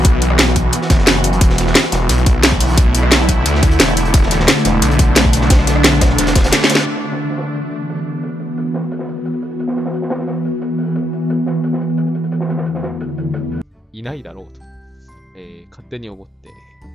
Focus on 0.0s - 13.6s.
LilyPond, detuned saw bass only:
\new Staff \with { instrumentName = "Detuned saw bass" } { \clef bass \time 4/4 \key d \mixolydian \tempo 4 = 176 b,,2 r8 fis,,4. | e,,8 e,,8 r8 e,,8 b,,2~ | b,,2 d,4 e,,4 | e,,8 e,,8 r8 e,,8 b,,2~ |
b,,2 e,,4 r4 | r1 | r1 | r1 |
r1 | r1 | }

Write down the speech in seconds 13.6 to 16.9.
いないだろうと、えー勝手に思って、